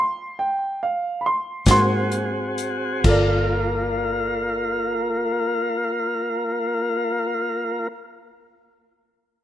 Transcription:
Already playing: C6
0.39 G5
0.83 F5
1.21 B5
1.26 C6
1.66 G#2 A#3 C4 F#4 G#4, kick, snare, closed hi-hat
1.71 C6
2.12 closed hi-hat
2.58 closed hi-hat
3.04 G1 A#3 F4 A4 A#4, kick, crash
3.08 D5

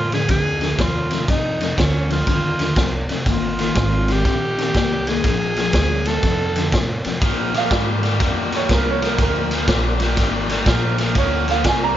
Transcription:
Already playing: A2 F4
0.12 F2 D3 G#4, snare, ride
0.28 D2 F2 D3 G#4, kick, snare, ride
0.61 F2 D3, snare, ride
0.78 D#2 F2 C3 F4, kick, snare, ride
1.11 F2 C3, snare, ride
1.28 F2 C3 D#4, kick, snare, ride
1.61 F2 C3, snare, ride
1.78 D2 F2 D3 C#4, kick, snare, ride
2.09 F2 D3 F4, snare, ride
2.27 D#2 F2 D3, kick, snare, ride
2.59 F2 D3, snare, ride
2.76 C2 F2 C3, kick, snare, ride
3.09 F2 C3, muted upright bass stroke, snare, ride
3.26 G1 D#3 A#3, kick, snare, ride
3.31 F4
3.59 D#3 A#3, snare, ride
3.75 G#1 D#3 C4, kick, snare, ride
4.08 D#3 C4 G4, snare, ride
4.24 A#1 D#3 C4, kick, snare, ride
4.58 D#3 C4, snare, ride
4.74 C2 D#3 A#3, kick, snare, ride
5.07 D#3 A#3 G#4, snare, ride
5.24 A#1 A#2 F3, kick, snare, ride
5.56 A#2 F3, snare, ride
5.73 D2 A#2 G3, kick, snare, ride
6.06 A#2 G3 A4, snare, ride
6.23 F2 C3, kick, snare, ride
6.56 F2 D3, snare, ride
6.72 F2 A2 C3, kick, snare, ride
7.05 F2 C3, muted upright bass stroke, snare, ride
7.21 A#2 F3, kick, snare, ride
7.53 A#2 F3 E5, snare, ride
7.58 F5
7.71 G#2 A#2 G3, kick, snare, ride
8.03 A#2 G3, snare, ride
8.20 F2 A#2 G3, kick, snare, ride
8.52 A#2 G3, snare, ride
8.57 C#5
8.69 C2 A#2 F3, kick, snare, ride
8.74 A#4
8.91 C#5
9.02 A#2 F3, snare, ride
9.07 A#4
9.18 D2 A#2 F3 A#4, kick, snare, ride
9.51 A#2 F3, snare, ride
9.67 A#1 A#2 G3, kick, snare, ride
10.00 A#2 G3, snare, ride
10.17 G#1 A#2 G3, kick, snare, ride
10.49 A#2 G3, snare, ride
10.66 A#1 A#2 F3, kick, snare, ride
10.98 A#2 F3, snare, ride
11.15 D2 A#2 F3 C#5, kick, snare, ride
11.48 A#2 F3 F5, snare, ride
11.64 C2 A#2 G3, kick, snare, ride
11.69 G#5
11.84 A#5

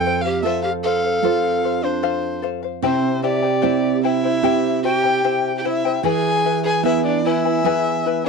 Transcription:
Already playing: F2 A4 G5
0.05 A4 C5 F5
0.21 G4 F5
0.25 C5
0.42 C4 F4 A4 C5 E5 F5
0.63 G4 F5
0.83 A4 C5 F5
1.04 C5 F5
1.22 C4 F4 A4 C5 F5
1.64 A4 C5 F5
1.83 D4 C5 F5
2.03 A4 C5 F5
2.42 A4 C5 F5
2.63 C5 F5
2.82 C3 C4 E4 G4 C5 E5 G5
3.23 E4 G4 C5 D5 E5 G5
3.43 E4 C5 G5
3.62 C4 E4 G4 C5 E5 G5
4.03 E4 C5 E5 G5
4.24 E4 C5 G5
4.43 C4 E4 G4 C5 E5 G5
4.82 E4 F#4 C5 E5 G5
4.96 G4
5.04 E4 C5 G5
5.24 E4 G4 C5 E5 G5
5.58 G4 G5
5.63 E4 C5 E5 G5
5.85 E4 C5 G5
6.03 E3 E4 G#4 B4 E5 G#5
6.45 E4 B4 E5 G#5
6.63 E4 G#4 B4 G#5
6.83 B3 E4 G#4 B4 E5 G#5
7.05 D4 D5
7.24 E4 B4 E5 G#5
7.45 E4 B4 G#5
7.64 B3 E4 G#4 B4 E5 G#5
8.05 E4 B4 E5 G#5
8.24 D4 B4 G#5

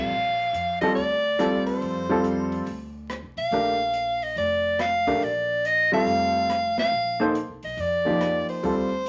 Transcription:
Already playing: G3 C4 F4 A4 F5
0.11 A#1
0.53 F2, closed hi-hat
0.81 G3 C4 F4 A4 D#5, open hi-hat
0.95 D2 D5, open hi-hat
1.39 G3 C4 F4 A4, cross-stick, closed hi-hat
1.66 C5, open hi-hat
1.81 F2, open hi-hat
2.09 G3 C4 F4 A4
2.24 closed hi-hat
2.52 open hi-hat
2.66 D2, open hi-hat
3.10 cross-stick, closed hi-hat
3.23 C2
3.37 B1 F5, open hi-hat
3.51 A#1 A3 D4 G4 A#4, open hi-hat
3.94 closed hi-hat
4.22 D#5, open hi-hat
4.36 F1 D5, open hi-hat
4.79 F5, cross-stick, snare, closed hi-hat
5.07 A3 D4 G4 A#4, kick, open hi-hat
5.21 A#1 D5, open hi-hat
5.65 D#5, closed hi-hat
5.92 G3 C4 F4 A4 F5
6.06 F1, open hi-hat
6.50 cross-stick, closed hi-hat
6.78 F5, snare, open hi-hat
6.92 A#1, open hi-hat
7.20 A#3 D#4 A4 C5
7.35 closed hi-hat
7.48 C2
7.63 B1 D#5, open hi-hat
7.77 F2 D5, open hi-hat
8.05 F3 A#3 D#4 G4
8.21 cross-stick, closed hi-hat
8.48 C5, muted upright bass stroke, open hi-hat
8.63 D2 G3 C4 F4 A4, open hi-hat

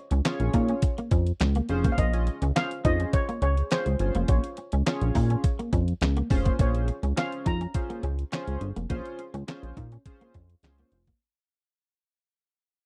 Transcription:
Already playing: C#5
0.11 C#2 C#4, closed hi-hat
0.25 C#4 F4 G#4 C#5, muted clean electric guitar stroke, snare, clap, closed hi-hat
0.40 A#1, closed hi-hat
0.54 A#2 D#4, kick, closed hi-hat
0.69 C#4, closed hi-hat
0.82 muted clean electric guitar stroke, kick, closed hi-hat
0.98 A#3, closed hi-hat
1.11 F2 C#4, kick, closed hi-hat
1.27 closed hi-hat
1.40 C#2, snare, clap, closed hi-hat
1.55 A#3, closed hi-hat
1.69 F1 C#4 F4 G#4 C5, muted clean electric guitar stroke, closed hi-hat
1.84 A#3, kick, closed hi-hat
1.92 F5
1.98 A#1 A#3 D#5, kick, closed hi-hat
2.13 C#4 F4 G#4 D#5, closed hi-hat
2.27 muted clean electric guitar stroke, closed hi-hat
2.42 C#2 C#4, closed hi-hat
2.55 C#4 F4 G#4 C5 F5, muted clean electric guitar stroke, snare, clap, closed hi-hat
2.71 closed hi-hat
2.84 F2 C#4 D#4 F4 G#4 C5 D#5, kick, closed hi-hat
3.00 C#4, closed hi-hat
3.13 C#5, muted clean electric guitar stroke, kick, closed hi-hat
3.29 A#3, closed hi-hat
3.42 C#2 C#4 C#5, closed hi-hat
3.57 G#4 C5, closed hi-hat
3.71 C#4 F4 G#4 C5, snare, clap, closed hi-hat
3.86 C#2, muted clean electric guitar stroke, closed hi-hat
3.99 G1 C#4 F4 G#4 C5, closed hi-hat
4.15 F1 A#3, closed hi-hat
4.28 A#1 A#3 C#5, kick, closed hi-hat
4.44 closed hi-hat
4.57 muted clean electric guitar stroke, closed hi-hat
4.72 C#2 C#4, closed hi-hat
4.86 C#4 F4 G#4 C#5, muted clean electric guitar stroke, snare, clap, closed hi-hat
5.01 A#1, closed hi-hat
5.15 A#2 D#4, kick, open hi-hat
5.30 C#4, closed hi-hat
5.44 muted clean electric guitar stroke, kick, closed hi-hat
5.59 A#3, closed hi-hat
5.73 F2 C#4, kick, closed hi-hat
5.88 closed hi-hat
6.01 C#2, snare, clap, closed hi-hat
6.17 A#3, closed hi-hat
6.30 F1 C#4 F4 G#4 C5, muted clean electric guitar stroke, kick, open hi-hat
6.45 A#3, kick, closed hi-hat
6.59 A#1 A#3 C#4 F4 G#4 C5 C#5, kick, closed hi-hat
6.75 closed hi-hat
6.88 muted clean electric guitar stroke, closed hi-hat
7.03 C#2 C#4, closed hi-hat
7.16 C#4 F4 G#4 C5 F5, muted clean electric guitar stroke, snare, clap, closed hi-hat
7.32 closed hi-hat
7.46 F2 D#4 A#5, kick, closed hi-hat
7.61 C#4, closed hi-hat
7.74 C#4 F4 G#4 C5, muted clean electric guitar stroke, kick, closed hi-hat
7.90 A#3, closed hi-hat
8.03 C#2 C#4, closed hi-hat
8.19 closed hi-hat
8.32 C#4 F4 G#4 C5, snare, clap, closed hi-hat
8.48 C#2, muted clean electric guitar stroke, closed hi-hat
8.61 G1, closed hi-hat
8.76 F1 A#3, closed hi-hat
8.89 A#1 A#3 C#4 F4 G#4 C5, kick, closed hi-hat
9.05 closed hi-hat
9.19 muted clean electric guitar stroke, closed hi-hat
9.34 C#2 C#4, closed hi-hat
9.47 C#4 F4 G#4 C5, muted clean electric guitar stroke, snare, clap, closed hi-hat
9.63 A#1, closed hi-hat
9.77 A#2 D#4, kick, closed hi-hat
9.92 C#4, closed hi-hat
10.06 C#4 F4 G#4 C5, muted clean electric guitar stroke, kick, closed hi-hat
10.21 A#3, closed hi-hat
10.34 F2 C#4, kick, closed hi-hat
10.50 closed hi-hat
10.63 C#2 C#4 F4 G#4 C5, snare, clap, closed hi-hat
10.78 A#3, closed hi-hat
10.92 F1, muted clean electric guitar stroke, closed hi-hat
11.07 A#3, kick, closed hi-hat

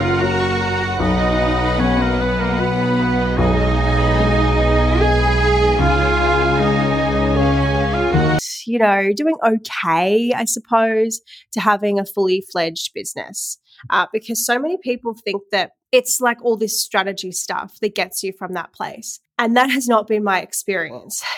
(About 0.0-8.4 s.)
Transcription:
Already playing: F#1 F#2 C#3 F#3 A#3 F#4 A#4 F#5
0.00 F4 F5 F#5
0.19 F#4 A#4 C#5 F#5 A#5
0.39 C#6
0.59 F#4 A#5
0.81 F#5
1.00 B1 B2 B3 D#4 B4 D#5
1.20 D#5
1.40 B3 F#5
1.59 B5
1.78 F#3 B3 C#4 C#5 F#5
1.99 A#3 A#4 D#5
2.18 B3 F#4 B4
2.38 A#3 A#4 D#5
2.58 B3 F#4 B4 F#5
2.80 B5
2.99 F#4 F#5
3.20 D#5
3.37 B1 B2 G#3 D#4 G#4 B4 D#5 G#5
3.61 D#5
3.79 B3 G#5
4.00 B5
4.18 G#3 G#5
4.41 D#5
4.60 D#4 B4
4.83 D#5
5.01 G#4 D#5 G#5
5.22 B5
5.42 D#4 G#5
5.61 D#5
5.79 C#2 C#3 C#4 F4 G#4 F5
6.00 C#5
6.19 C#4 F5
6.40 G#5
6.58 G#3 D#4 D#5 F5
6.81 C#5
6.98 G#4
7.19 C#5
7.35 C#4 G#4 C#5 F5
7.58 G#5
7.75 G#4 F5
7.94 F4 C#5 F5
8.12 D#2 D#3 A#3 D#4 F#4 A#4 D#5 F#5

